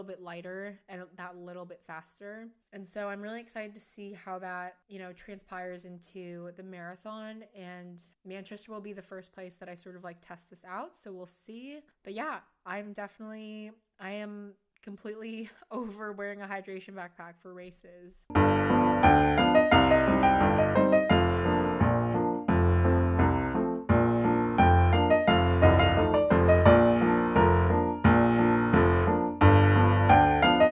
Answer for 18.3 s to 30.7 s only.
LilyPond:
<<
  \new Staff \with { instrumentName = "Grand piano" } { \time 2/4 \key bes \major \tempo 4 = 87 r4 g''8 f''16 ees''16 | f''16 ees''8 g''8 ees''16 c''16 ees''16 | f''2~ | f''4 r4 |
r4 g''8 f''16 ees''16 | f''8 ees''16 f''8 d''16 c''16 ees''16 | d''4 bes'4~ | bes'2 |
r4 g''8 f''16 ees''16 | }
  \new Staff \with { instrumentName = "Grand piano" } { \clef bass \time 2/4 \key bes \major <g,, g,>8 <f b d'>8 <d, d>8 <f b d'>8 | <c, c>8 <g c' ees'>8 <g,, g,>8 <g c' ees'>8 | <f,, f,>8 <f bes d'>8 <bes,, bes,>8 <f bes d'>8 | <f,, f,>8 <f a c'>8 <c, c>8 <f a c'>8 |
<bes,, bes,>8 <f bes d'>8 <f,, f,>8 <f bes d'>8 | <f,, f,>8 <c,, c,>8 <f a ees'>8 <f,, f,>8 | <bes,, bes,>8 <f bes d'>8 <f,, f,>8 <f bes d'>8 | <bes,, bes,>8 <f bes d'>8 <f,, f,>8 <f bes d'>8 |
<g,, g,>8 <f b d'>8 <d, d>8 <f b d'>8 | }
>>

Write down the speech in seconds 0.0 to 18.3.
bit lighter and that little bit faster. And so I'm really excited to see how that, you know, transpires into the marathon and Manchester will be the first place that I sort of like test this out. So we'll see. But yeah, I'm definitely I am completely over wearing a hydration backpack for races.